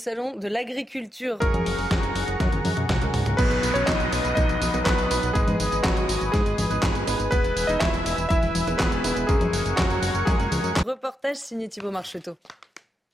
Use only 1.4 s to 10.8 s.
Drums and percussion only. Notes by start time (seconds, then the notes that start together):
1.42 kick, closed hi-hat
1.54 closed hi-hat, high conga
1.66 open hi-hat
1.79 open hi-hat
1.91 kick, snare, closed hi-hat
2.03 closed hi-hat
2.16 open hi-hat
2.28 closed hi-hat
2.40 kick, snare, closed hi-hat, high tom
2.52 closed hi-hat, high tom
2.65 open hi-hat, high conga
2.77 closed hi-hat, mid tom
2.89 kick, snare, closed hi-hat, mid tom
3.02 closed hi-hat
3.14 mid tom, open hi-hat
3.26 closed hi-hat, mid tom
3.39 kick, closed hi-hat, tambourine, crash
3.51 closed hi-hat, tambourine
3.63 open hi-hat, tambourine
3.75 closed hi-hat, tambourine
3.88 kick, snare, clap, closed hi-hat, tambourine
4.00 closed hi-hat, tambourine
4.12 open hi-hat, tambourine
4.25 closed hi-hat, tambourine
4.37 kick, closed hi-hat, tambourine, high conga
4.49 closed hi-hat, tambourine
4.62 open hi-hat, tambourine, high conga
4.74 closed hi-hat, tambourine
4.86 kick, snare, clap, closed hi-hat, tambourine
4.98 closed hi-hat, tambourine
5.11 open hi-hat, tambourine
5.23 closed hi-hat, tambourine
5.35 kick, closed hi-hat, tambourine
5.48 closed hi-hat, tambourine, high conga
5.60 open hi-hat, tambourine
5.72 closed hi-hat, tambourine
5.84 kick, snare, clap, closed hi-hat, tambourine
5.97 closed hi-hat, tambourine
6.09 open hi-hat, tambourine
6.21 closed hi-hat, tambourine
6.34 kick, snare, closed hi-hat, tambourine
6.46 closed hi-hat, tambourine
6.58 open hi-hat, tambourine, high conga
6.71 closed hi-hat, tambourine
6.83 kick, snare, clap, closed hi-hat, tambourine
6.95 closed hi-hat, tambourine
7.07 open hi-hat, tambourine
7.20 closed hi-hat, tambourine
7.32 kick, closed hi-hat, tambourine
7.44 closed hi-hat, tambourine
7.57 open hi-hat, tambourine
7.69 closed hi-hat, tambourine
7.81 kick, snare, clap, closed hi-hat, tambourine
7.94 closed hi-hat, tambourine
8.06 open hi-hat, tambourine
8.18 closed hi-hat, tambourine
8.30 kick, closed hi-hat, tambourine, high conga
8.43 closed hi-hat, tambourine
8.55 open hi-hat, tambourine, high conga
8.67 closed hi-hat, tambourine
8.80 kick, snare, clap, closed hi-hat, tambourine
8.92 closed hi-hat, tambourine
9.04 open hi-hat, tambourine
9.17 closed hi-hat, tambourine
9.29 kick, closed hi-hat, tambourine
9.41 closed hi-hat, tambourine, high conga
9.53 open hi-hat, tambourine
9.66 closed hi-hat, tambourine
9.78 kick, snare, clap, closed hi-hat, tambourine
9.90 closed hi-hat, tambourine
10.03 open hi-hat, tambourine
10.15 closed hi-hat, tambourine
10.27 kick, snare, closed hi-hat, tambourine
10.40 closed hi-hat, tambourine
10.52 open hi-hat, tambourine, high conga
10.64 closed hi-hat, tambourine
10.76 kick, snare, clap, closed hi-hat, tambourine